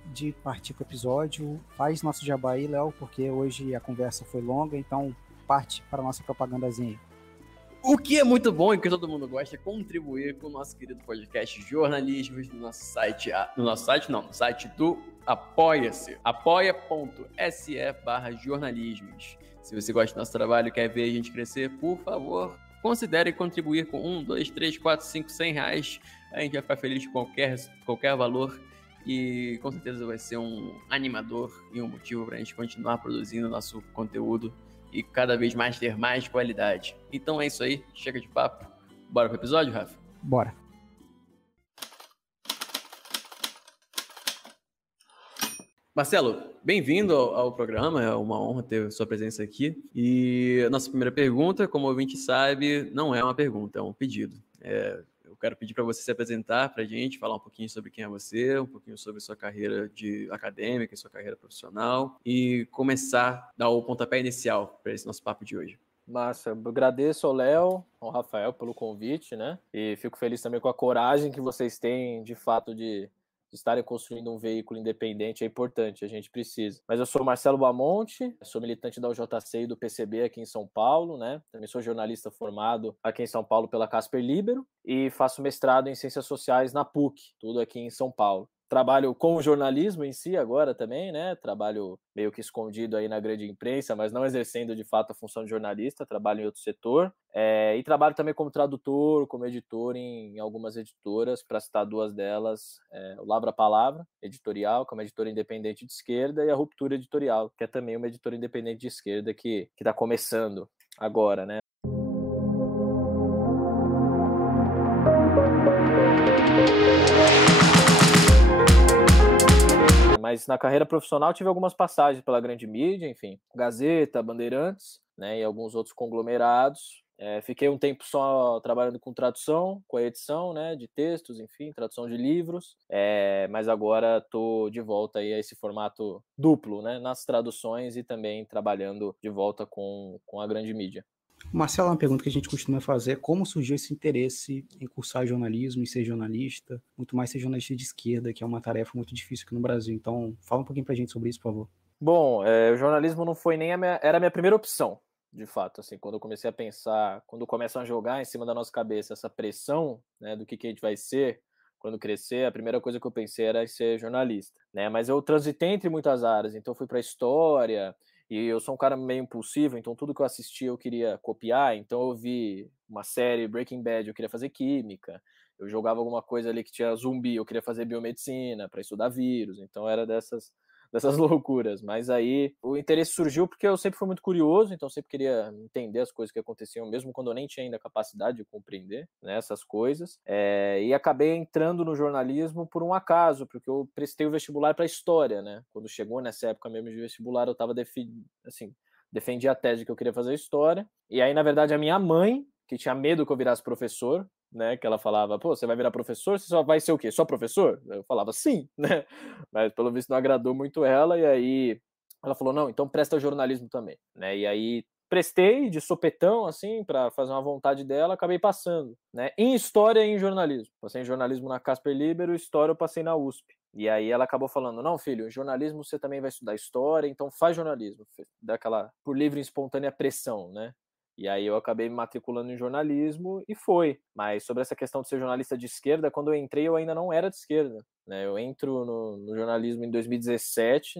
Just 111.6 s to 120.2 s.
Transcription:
111.84 supersaw synth F2 C3 G#3 C4 C5, ambient pad C4, closed hi-hat
111.93 ambient pad G#4
112.24 closed hi-hat
112.44 closed hi-hat
112.57 ambient pad F5 G#5
112.64 closed hi-hat
112.95 closed hi-hat
113.05 closed hi-hat
113.15 closed hi-hat
113.25 closed hi-hat
113.45 supersaw synth A#3 F4, closed hi-hat
113.81 ambient pad A#4, closed hi-hat
114.05 closed hi-hat
114.18 ambient pad A#5
114.25 closed hi-hat
114.56 closed hi-hat
114.66 closed hi-hat
114.76 closed hi-hat
114.86 closed hi-hat
115.06 supersaw synth D#4 F#4, felt piano D#5, closed hi-hat
115.17 felt piano D#4, ambient pad D#4
115.26 felt piano D#4
115.37 felt piano C#5
115.46 felt piano D#4, closed hi-hat
115.57 felt piano D#4
115.66 felt piano C#5, closed hi-hat
115.77 felt piano D#4, ambient pad F#5
115.86 felt piano D#4, closed hi-hat
115.97 felt piano C5
116.07 felt piano D#4
116.17 felt piano D#4, closed hi-hat
116.27 felt piano C5, closed hi-hat
116.38 felt piano D#4, closed hi-hat
116.47 felt piano D#4, closed hi-hat
116.58 felt piano C5
116.67 supersaw synth C4 G#4, felt piano G#4, closed hi-hat, noise sweep
116.78 felt piano G#4
116.87 felt piano C5
116.98 felt piano G#4
117.07 felt piano G#4, closed hi-hat
117.17 felt piano D#5, ambient pad C6
117.27 felt piano G#4, closed hi-hat
117.35 ambient pad C5
117.40 ambient pad G#5
117.48 felt piano G#4, snare, closed hi-hat
117.61 snare
117.68 felt piano G#4
117.74 snare
117.78 felt piano C5, closed hi-hat
117.88 felt piano G#4, snare, closed hi-hat
117.99 felt piano G#4, snare, closed hi-hat
118.08 felt piano G#4, closed hi-hat
118.15 snare
118.19 felt piano G#4
118.28 supersaw synth F2 C3 G#3 C4 C5, ambient pad F4, felt piano C5, kick, snare, closed hi-hat, riser
118.39 felt piano F4
118.48 felt piano F4
118.59 felt piano A#4
118.68 felt piano F4, kick, snare, closed hi-hat
118.79 felt piano F4
118.88 felt piano A#4, closed hi-hat
118.99 felt piano F4
119.09 felt piano F4, kick, snare, closed hi-hat
119.20 felt piano G#4
119.29 felt piano F4
119.40 felt piano F4, closed hi-hat
119.49 felt piano G#4, kick, snare, closed hi-hat
119.60 felt piano F4, closed hi-hat
119.69 felt piano F4, closed hi-hat
119.80 felt piano A#4
119.89 supersaw synth A#3 C4 F4, felt piano F4, kick, snare, closed hi-hat
120.00 felt piano F4
120.09 felt piano G#4

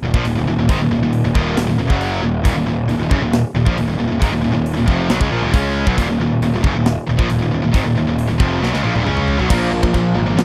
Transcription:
0.02 picked electric bass D#1, distorted electric guitar D#2 A#2
0.14 picked electric bass A#1, distorted electric guitar A#2 F3, kick
0.25 picked electric bass D#1, distorted electric guitar D#2 A#2, open hi-hat
0.35 picked electric bass D#1, distorted electric guitar D#2 A#2
0.47 picked electric bass D#1, distorted electric guitar D#2 A#2
0.57 picked electric bass D#1, distorted electric guitar D#2 A#2
0.69 picked electric bass G#1, distorted electric guitar G#2 D#3, kick, open hi-hat
0.80 picked electric bass D#1, distorted electric guitar D#2 A#2
0.90 picked electric bass D#1, distorted electric guitar D#2 A#2
1.01 picked electric bass D#1, distorted electric guitar D#2 A#2
1.13 open hi-hat
1.25 picked electric bass D#1, distorted electric guitar D#2 A#2
1.34 picked electric bass D#1, distorted electric guitar D#2 A#2 D#3, kick
1.57 picked electric bass D#1, distorted electric guitar D#2 A#2, snare, open hi-hat
1.69 picked electric bass D#1, distorted electric guitar D#2 A#2
1.79 picked electric bass D#1, distorted electric guitar D#2 A#2
1.90 picked electric bass F#1, distorted electric guitar F#2 C#3 F#3, kick
2.01 open hi-hat
2.23 picked electric bass D#1, distorted electric guitar D#2 A#2
2.45 picked electric bass D#1, distorted electric guitar D#2 A#2, kick, open hi-hat
2.55 picked electric bass D#1, distorted electric guitar D#2 A#2
2.67 picked electric bass D#1, distorted electric guitar D#2 A#2
2.88 picked electric bass D#1, distorted electric guitar D#2 A#2, open hi-hat
2.98 picked electric bass D#1
3.03 distorted electric guitar D#2 A#2
3.11 picked electric bass F#1, distorted electric guitar F#2 C#3, kick
3.20 picked electric bass D#1, distorted electric guitar D#2 A#2
3.33 snare, open hi-hat
3.54 picked electric bass D#1, distorted electric guitar D#2 A#2
3.66 picked electric bass A#1, distorted electric guitar A#2 F3, kick
3.77 picked electric bass D#1, distorted electric guitar D#2 A#2, open hi-hat
3.88 picked electric bass D#1, distorted electric guitar D#2 A#2
3.98 picked electric bass D#1, distorted electric guitar D#2 A#2
4.08 picked electric bass D#1, distorted electric guitar A#2
4.12 distorted electric guitar D#2 A#2
4.21 picked electric bass G#1, distorted electric guitar G#2 D#3, kick, open hi-hat
4.30 picked electric bass D#1, distorted electric guitar D#2
4.34 distorted electric guitar D#2 A#2
4.44 picked electric bass D#1, distorted electric guitar D#2 A#2
4.54 picked electric bass D#1, distorted electric guitar D#2 A#2
4.66 open hi-hat
4.77 picked electric bass D#1, distorted electric guitar D#2 A#2
4.88 picked electric bass F1, distorted electric guitar F2 C3 F3, kick
5.10 picked electric bass B1, distorted electric guitar B2 F#3, snare, open hi-hat
5.20 picked electric bass C#2, distorted electric guitar C#3 G#3, kick
5.31 picked electric bass A#1, distorted electric guitar A#2 F3
5.42 picked electric bass D#1, distorted electric guitar D#2 A#2
5.54 picked electric bass C#2, distorted electric guitar C#3 G#3 C#4, kick, open hi-hat
5.86 picked electric bass B1, distorted electric guitar B2 F#3, kick
5.97 picked electric bass D#1, distorted electric guitar D#2 A#2, kick, open hi-hat
6.08 picked electric bass D#1, distorted electric guitar D#2 A#2
6.20 picked electric bass D#1, distorted electric guitar D#2 A#2
6.41 picked electric bass D#1, distorted electric guitar D#2 A#2, open hi-hat
6.54 picked electric bass D#1, distorted electric guitar D#2 A#2
6.63 picked electric bass F#1, distorted electric guitar F#2 C#3, kick
6.68 distorted electric guitar C#3
6.74 picked electric bass D#1, distorted electric guitar D#2 A#2
6.86 snare, open hi-hat
7.07 picked electric bass D#1, distorted electric guitar D#2 A#2
7.17 picked electric bass A#1, distorted electric guitar A#2 F3, kick
7.28 picked electric bass D#1, distorted electric guitar D#2 A#2, open hi-hat
7.39 picked electric bass D#1, distorted electric guitar D#2 A#2
7.51 picked electric bass D#1, distorted electric guitar D#2 A#2
7.62 picked electric bass D#1, distorted electric guitar D#2 A#2
7.72 picked electric bass G#1, distorted electric guitar G#2 D#3, kick, open hi-hat
7.84 picked electric bass D#1, distorted electric guitar D#2 A#2
7.95 picked electric bass D#1, distorted electric guitar D#2 A#2
8.07 picked electric bass D#1, distorted electric guitar D#2 A#2
8.19 open hi-hat
8.27 picked electric bass D#1, distorted electric guitar D#2 A#2
8.38 picked electric bass F1, distorted electric guitar F2 C3 F3, kick
8.61 picked electric bass B1, distorted electric guitar B2 F#3, snare
8.72 picked electric bass C#2, distorted electric guitar C#3 G#3, snare
8.83 picked electric bass A#1, distorted electric guitar A#2 F3, high tom
8.95 picked electric bass D#1, distorted electric guitar D#2 A#2, high tom
9.05 picked electric bass C#2, distorted electric guitar C#3 G#3 C#4, mid tom
9.17 mid tom
9.28 floor tom
9.38 picked electric bass B1, distorted electric guitar B2 F#3, floor tom
9.50 picked electric bass A#1, distorted electric guitar A#2 F3 A#3, kick, crash
9.72 picked electric bass A#1, distorted electric guitar A#2 F3 A#3
9.82 distorted electric guitar A#2 F3, kick
9.94 picked electric bass A#1, distorted electric guitar A#2 F3 A#3, kick, crash
10.14 picked electric bass G#1, distorted electric guitar A#2 F3 A#3
10.26 distorted electric guitar A#2 F3
10.37 picked electric bass A#1, distorted electric guitar A#2 F3 A#3, snare, crash

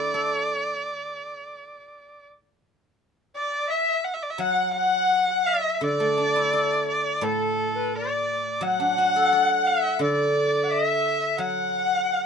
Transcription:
Already playing: guzheng D3 A3 D4 E4, erhu D5
0.14 guzheng A4
3.34 dizi D5, erhu D5
3.67 dizi E5, erhu E5
4.04 erhu F#5
4.14 erhu E5
4.22 erhu D5
4.30 erhu E5
4.38 guzheng F#3, dizi F#5, erhu F#5
4.74 erhu F#5, dizi F#5
5.29 dizi F#5
5.46 dizi E5, erhu E5
5.53 dizi D5
5.61 dizi E5
5.74 erhu E5
5.81 guzheng D3, dizi D5, erhu D5
6.00 guzheng A3
6.18 guzheng D4
6.36 guzheng E4
6.53 guzheng A4
6.88 erhu D5
7.21 guzheng A2, erhu A4, dizi A4
7.75 dizi B4
7.95 dizi D5, erhu D5
8.61 guzheng F#3, dizi F#5, erhu F#5
8.80 guzheng D4
8.98 guzheng F#4
9.16 guzheng A4
9.33 guzheng D5
9.67 erhu E5
9.99 guzheng D3, dizi D5, erhu D5
10.63 dizi F#5
10.68 dizi E5, erhu E5
11.37 guzheng F#3, dizi F#5, erhu F#5

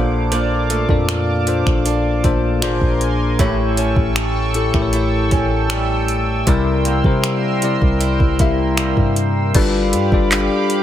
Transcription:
Already playing: 808-style bass A#1, steel-string acoustic guitar A#2 F3 D4, tine electric piano A#2 A#3 D4 A4 C5, analog synth pad F5 A5 D6
0.32 steel-string acoustic guitar A#2 D4, closed hi-hat
0.70 steel-string acoustic guitar A3, closed hi-hat
0.89 808-style bass F2, tine electric piano A#2 A#3 D4 A4 D5, kick
1.09 finger snap, closed hi-hat
1.47 tine electric piano A#2 A#3 D4 A4 C5, closed hi-hat
1.67 808-style bass A#1, finger snap, kick
1.85 steel-string acoustic guitar D4, closed hi-hat
2.24 808-style bass A#1, tine electric piano A#2 A#3 D4 A4 C5, steel-string acoustic guitar A3, kick, closed hi-hat
2.62 808-style bass G#1, tine electric piano A#2 A#3 D4 G#4 C5, steel-string acoustic guitar A#2, analog synth pad A#4 G#5 C6, finger snap, closed hi-hat
2.81 808-style bass A#1, kick
3.01 closed hi-hat
3.39 808-style bass A1, tine electric piano A2 A3 E4 G4 C#5, steel-string acoustic guitar A2 E4, analog synth pad A4 G5 C#6 E6, kick, closed hi-hat
3.77 steel-string acoustic guitar C#4, closed hi-hat
3.96 808-style bass A1, kick
4.16 finger snap, closed hi-hat
4.54 tine electric piano A2 A3 E4 G4 A4, closed hi-hat
4.74 808-style bass A1, tine electric piano A2 A3 E4 G4 A#4, finger snap, kick
4.82 tine electric piano C#5
4.93 steel-string acoustic guitar E4, closed hi-hat
5.31 808-style bass A1, steel-string acoustic guitar C#4, kick, closed hi-hat
5.70 steel-string acoustic guitar G3, finger snap, closed hi-hat
6.08 closed hi-hat
6.47 808-style bass C2, tine electric piano C3 G3 E4 A#4 D5, steel-string acoustic guitar C3 E4, analog synth pad A#4 C6, kick, closed hi-hat
6.85 steel-string acoustic guitar A#3, closed hi-hat
7.04 808-style bass C3, tine electric piano C3 G3 E4 A#4 C5, kick
7.24 finger snap, closed hi-hat
7.62 tine electric piano C3 G3 E4 A#4 D5, closed hi-hat
7.82 808-style bass C2, kick
8.01 steel-string acoustic guitar E4, closed hi-hat
8.20 808-style bass C2, kick
8.39 tine electric piano C3 G3 E4 A#4 E5, steel-string acoustic guitar A#3, kick, closed hi-hat
8.77 steel-string acoustic guitar G3, finger snap, closed hi-hat
8.97 808-style bass G2, kick
9.16 closed hi-hat
9.55 808-style bass G1, tine electric piano G3 D4 F4 A4 B4, analog synth pad G4 F5 B5 D6, kick, closed hi-hat, crash
9.93 808-style bass G2, closed hi-hat
10.12 808-style bass G1, tine electric piano G3 D4 F4 A4 D5, kick
10.32 clap, closed hi-hat
10.70 closed hi-hat

